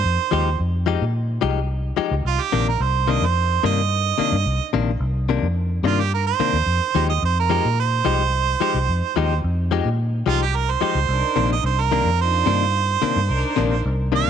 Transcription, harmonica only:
Already playing: C5
2.27 F4
2.42 G4
2.69 A#4
2.82 C5
3.11 D#5
3.25 C5
3.66 D#5
5.87 F4
6.00 G4
6.14 A#4
6.27 C5
7.10 D#5
7.25 C5
7.40 A#4
7.80 C5
10.29 F4
10.42 G4
10.56 A#4
10.71 C5
11.52 D#5
11.66 C5
11.80 A#4
12.22 C5
14.16 F5

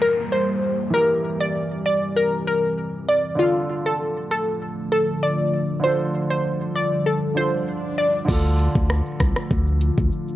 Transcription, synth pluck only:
0.02 A#4
0.32 C5
0.94 A#4
1.41 D5
1.86 D5
2.16 A#4
2.47 A#4
3.08 D5
3.39 F4
3.86 A4
4.31 A4
4.92 A4
5.23 D5
5.84 C5
6.30 C5
6.76 D5
7.06 A4
7.37 C5
7.98 D5

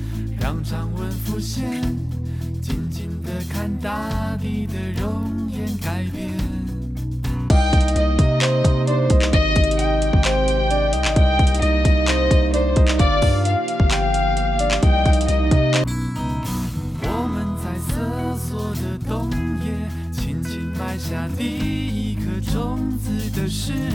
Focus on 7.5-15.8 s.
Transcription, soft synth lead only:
7.50 D#5
8.41 C5
8.87 D5
9.11 D#5
9.33 D#5
10.25 C5
10.71 D5
10.93 D#5
11.16 D#5
12.08 C5
12.53 D5
12.77 D#5
12.99 F5
13.91 G5
14.60 D5
14.83 D#5
15.74 C5

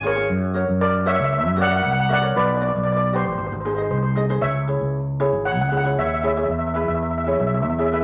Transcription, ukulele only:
0.03 F4 G#4 C#5
0.15 F4 G#4 C#5
0.54 F#4 A#4 C#5
1.06 F#4 A#4 C#5
1.56 F#4 A#4 C#5
1.70 F#4 A#4 E5
2.09 F#4 A#4 E5
2.21 F#4 A#4 C#5
2.60 F#4 B4 D5
3.13 F#4 B4 D5
3.65 D#4 G#4 C5
3.76 D#4 G#4 D#5
4.15 D#4 G#4 D#5
4.29 D#4 G#4 C5
4.68 E4 G#4 C#5
5.20 E4 G#4 C#5
5.71 E4 G#4 C#5
5.85 E4 G#4 C#5
6.23 E4 G#4 C#5
6.36 E4 G#4 C#5
6.75 E4 G#4 B4
7.26 E4 G#4 C#5
7.79 E4 G#4 C#5
7.92 E4 G#4 B4

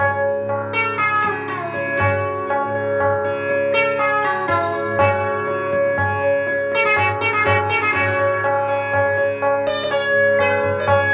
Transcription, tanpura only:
Already playing: C#2 G#2 C#3
0.41 G#2
0.97 C#3
1.53 C#3
2.09 C#2
2.65 G#2
3.19 C#3
3.73 C#3
4.30 C#2
4.84 G#2
5.39 C#3
5.93 C#3
6.48 C#2
7.03 G#2
7.56 C#3
7.94 G#2
8.49 C#3
9.05 C#3
9.57 C#2
10.11 G#2
10.65 C#3

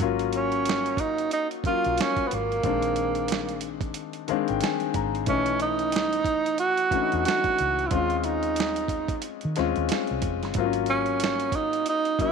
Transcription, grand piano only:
0.00 F#3 A#3 C#4 F4
1.64 F#3 A#3 C#4 F4
2.63 D#3 G#3 C4 D4
4.28 D#3 G#3 C4 D4 F5
4.49 G5
4.62 G#5
4.96 A#5
5.27 E3 A3 C#4 D#4
6.92 E3 A3 C#4 D4
7.02 D#4
7.92 G#3 C4 C#4 F4
9.56 G#3 C4 C#4 F4
10.57 F#3 A#3 C4 F4
10.65 C#4
12.19 F#3 A#3 C#4 D#4

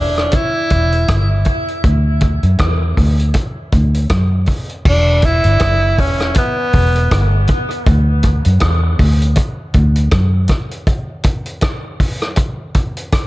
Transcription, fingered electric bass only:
Already playing: E1
0.71 E1
1.09 G1
1.84 D2
2.43 F#2
2.60 E2
2.98 D2
3.73 D2
4.10 F#2
4.86 E1
5.45 G1
5.61 F#1
5.99 E1
6.74 E1
7.12 G1
7.87 D2
8.46 F#2
8.62 E2
8.99 D2
9.75 D2
10.12 F#2

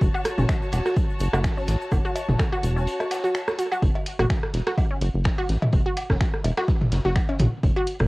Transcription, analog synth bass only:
0.01 F#1
0.38 F#1
0.73 E1
1.20 F#1
1.33 F#1
1.68 A1
1.92 F#1
2.29 F#1
2.63 E1
3.82 F#1
4.19 F#1
4.54 E1
5.01 F#1
5.14 F#1
5.49 A1
5.73 F#1
6.10 F#1
6.44 E1
6.92 F#1
7.05 F#1
7.39 A1
7.63 F#1
8.00 F#1

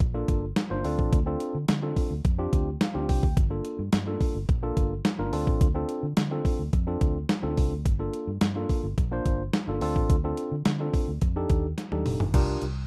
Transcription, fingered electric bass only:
0.00 A#1
0.28 G1
0.71 G1
0.85 D2
0.99 A1
1.12 D2
1.55 D3
1.69 D3
2.11 D2
2.25 F2
2.53 D2
2.95 D2
3.09 C2
3.23 D2
3.37 G1
3.79 G2
3.93 G2
4.35 G1
4.49 A#1
4.77 G1
5.19 G1
5.33 D2
5.47 A1
5.61 D2
6.03 D3
6.17 D3
6.59 D2
6.73 F2
7.01 D2
7.43 D2
7.58 C2
7.71 D2
7.86 G1
8.27 G2
8.41 G2
8.83 G1
8.98 A#1
9.26 G1
9.68 G1
9.82 D2
9.96 A1
10.10 D2
10.52 D3
10.66 D3
11.08 D2
11.22 F2
11.50 D#2
11.92 D#2
12.06 F1
12.20 G1
12.34 C2
12.62 C2

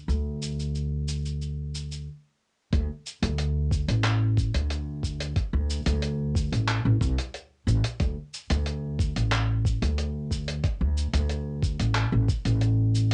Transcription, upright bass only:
0.08 D2
2.73 D2
3.22 D2
3.88 A1
4.54 D2
5.53 D2
5.86 D2
6.52 A1
6.85 A1
7.01 C2
7.67 A1
8.00 D2
8.50 D2
9.16 A1
9.82 D2
10.81 D2
11.13 D2
11.80 A1
12.12 A1
12.45 A1

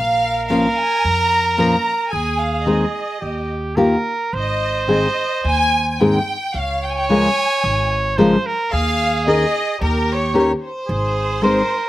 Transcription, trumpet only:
Already playing: A#4
2.12 G#4
3.21 G4
3.76 A#4
4.34 C5
6.53 C#5
8.17 C5
8.46 A#4
8.73 G#4
9.79 G4
10.87 G#4
11.42 A#4

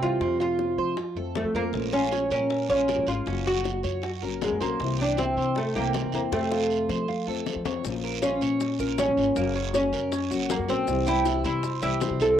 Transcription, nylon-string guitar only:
0.01 E3 G3 C4 E4
0.20 C3 F3 A3 C4 F4
0.98 muted nylon-string guitar stroke
1.17 F3 A3 C4 F4
1.36 F3 A3 C4 F4
1.55 F3 A3 C4 F4
1.73 F3 G#3 C#4 F4
2.51 muted nylon-string guitar stroke
2.70 G#3 C#4 F4
2.89 F3 G#3 F4
3.08 G#3 C#4 F4
3.26 C#3 F#3 A#3 C#4 F#4
4.03 muted nylon-string guitar stroke
4.23 F#3 A#3 C#4 F#4
4.41 F#3 A#3 C#4 F#4
4.61 F#3 A#3 C#4 F#4
4.80 C3 E3 A#3 C4 E4
5.56 muted nylon-string guitar stroke
5.75 E3 A#3 C4 E4
5.94 E3 A#3 C4
6.14 E3 A#3 C4 E4
6.32 C3 F3 A3 C4
6.36 F4
7.08 muted nylon-string guitar stroke
7.28 F3 A3 C4 F4
7.46 F3 A3 C4 F4
7.65 F3 A3 C4 F4
7.84 F3 A#3 C#4 F4
8.60 muted nylon-string guitar stroke
8.80 A#3 C#4 F4
8.99 F3 A#3 F4
9.18 A#3 C#4 F4
9.36 C#3 F#3 A#3 C#4
9.40 F#4
10.12 muted nylon-string guitar stroke
10.31 F#3 A#3 C#4 F#4
10.50 F#3 A#3 C#4 F#4
10.68 F#3 A#3 C#4 F#4
10.88 C3 E3 G3 C4 E4
11.64 muted nylon-string guitar stroke
11.82 E3 G3 C4 E4
12.01 E3 G3 C4 E4
12.21 E3 G3 C4 E4

